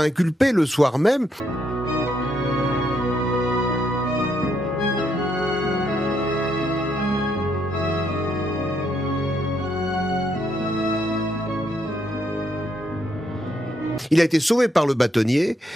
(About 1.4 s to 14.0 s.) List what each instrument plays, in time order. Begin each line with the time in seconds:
Already playing: felt piano E2 C#4 E4 A4, harp A2 E3 A3 C#4
1.47 felt piano B1, double bass section B1, harp B2, viola section D#3 B4, clarinet F#4, oboe D#5
1.67 viola section F#3, felt piano B3
1.85 cello section D#3, harp B3, viola section B3, french horn section D#4, violin section D#5 D#6, flute D#5
1.97 felt piano F#4
2.04 cello section B2, french horn section B3, viola section D#4, violin section B4 B5, flute B4
2.22 cello section C#3, viola section B3, french horn section C#4, felt piano D#4, harp D#4, violin section C#5 C#6, flute C#5
2.41 viola section F#3
2.46 felt piano B3
2.59 viola section D#3, harp B3
2.72 felt piano F#2
2.79 viola section F#3
2.95 cello section B2, harp B2, felt piano B3, french horn section B3, viola section B3, violin section B4 B5, flute B4
3.16 viola section D#4
3.20 felt piano F#2
3.33 harp F#3, viola section B3
3.45 felt piano F#4
3.52 viola section F#3
3.69 viola section D#3, felt piano D#4, harp D#4
3.89 viola section F#3
3.94 felt piano B3
4.05 cello section D#3, harp B3, viola section B3, french horn section D#4, violin section D#5 D#6, flute D#5
4.18 felt piano F#2
4.24 viola section D#4
4.42 felt piano C#2, double bass section C#2, timpani C#3, viola section C#3 G#4, harp C#3, clarinet G#4, oboe C#5
4.61 viola section E3
4.67 felt piano G#3
4.78 viola section G#3, harp G#3, cello section G#3, french horn section G#4, violin section G#5 G#6, flute G#5
4.90 felt piano E4
4.96 cello section E3, viola section C#4, french horn section E4, violin section E5 E6, flute E5
5.15 cello section F#3, viola section G#3, felt piano C#4, harp E4, french horn section F#4, violin section F#5 F#6, flute F#5
5.33 viola section E3
5.39 felt piano G#3
5.52 viola section C#3, harp G#3
5.64 felt piano G#2
5.70 viola section E3
5.87 harp C#3, cello section E3, viola section G#3, felt piano G#3, french horn section E4, violin section E5 E6, flute E5
6.07 viola section C#4
6.12 felt piano G#2
6.24 viola section G#3
6.37 felt piano E4
6.43 viola section E3
6.61 viola section C#3, felt piano C#4
6.79 viola section E3
6.86 felt piano G#3
6.97 cello section G#3, harp G#3, viola section G#3, french horn section G#4, violin section G#5 G#6, flute G#5
7.11 felt piano G#2
7.17 viola section C#4
7.35 double bass section F#1, harp F#2, felt piano F#2, viola section C#3
7.53 viola section F#3
7.60 felt piano G#3
7.71 harp C#3, cello section E3, viola section G#3, french horn section E4, violin section E5 E6, flute E5
7.85 felt piano F#4
7.90 viola section C#4
8.08 cello section D#3, viola section G#3, felt piano C#4, french horn section D#4, harp F#4, violin section D#5 D#6, flute D#5
8.27 viola section F#3
8.34 felt piano G#3
8.45 viola section C#3, harp C#3
8.58 felt piano C#3
8.65 viola section F#3
8.82 harp F#2, cello section C#3, viola section G#3, felt piano G#3, french horn section C#4, violin section C#5 C#6, flute C#5
9.03 viola section C#4
9.09 felt piano C#3
9.22 viola section G#3, harp C#4
9.35 felt piano F#4
9.41 viola section F#3
9.60 viola section C#3, cello section F#3, felt piano C#4, french horn section F#4, harp F#4, flute F#5, violin section F#5 F#6
9.78 viola section F#3
9.85 felt piano G#3
9.98 harp C#3, viola section G#3
10.10 felt piano C#3
10.17 viola section C#4
10.34 double bass section A1, harp A2, felt piano A2, viola section C#3 E4, cello section E3, clarinet E4, french horn section E4, oboe C#5, flute E5, violin section E5 E6
10.54 viola section E3
10.60 felt piano A3
10.71 harp E3, viola section A3
10.85 felt piano E4
10.91 viola section C#4
11.09 viola section A3, felt piano C#4
11.29 viola section E3
11.35 felt piano A3
11.48 viola section C#3, cello section C#3, harp E3, french horn section C#4, violin section C#5 C#6, flute C#5
11.60 felt piano E3
11.67 viola section E3, cello section E3, french horn section E4, flute E5, violin section E5 E6
11.86 double bass section G#1, felt piano G#2, timpani G#2, harp G#2, viola section C3 G#4, cello section D#3, french horn section D#4, clarinet G#4, oboe C5, flute D#5, violin section D#5 D#6
11.95 timpani G#2
12.03 timpani G#2, viola section D#3
12.12 felt piano C4
12.19 timpani G#2
12.26 timpani G#2, harp D#3, viola section G#3
12.38 timpani G#2, felt piano G#4
12.45 timpani G#2, viola section C4
12.57 timpani G#2
12.64 timpani G#2, viola section G#3, felt piano D#4, clarinet G#4, harp G#5
12.73 timpani G#2
12.80 timpani G#2, viola section D#3
12.88 timpani G#2, felt piano C4
12.96 timpani G#2
13.02 timpani G#2, viola section C3, harp D#3, clarinet A4
13.11 timpani G#2
13.16 timpani G#2, felt piano D#3
13.22 viola section D#3
13.27 timpani G#2
13.35 timpani G#2
13.41 felt piano B1, double bass section B1, harp B2, clarinet B4, flute D#5, viola section D#5, violin section D#5, tam-tam
13.67 felt piano B3 D#4 F#4
13.79 harp F#3, cello section D#4, french horn section D#4, violin section D#5
13.92 felt piano B3 D#4 F#4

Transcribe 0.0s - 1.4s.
inculpé le soir même.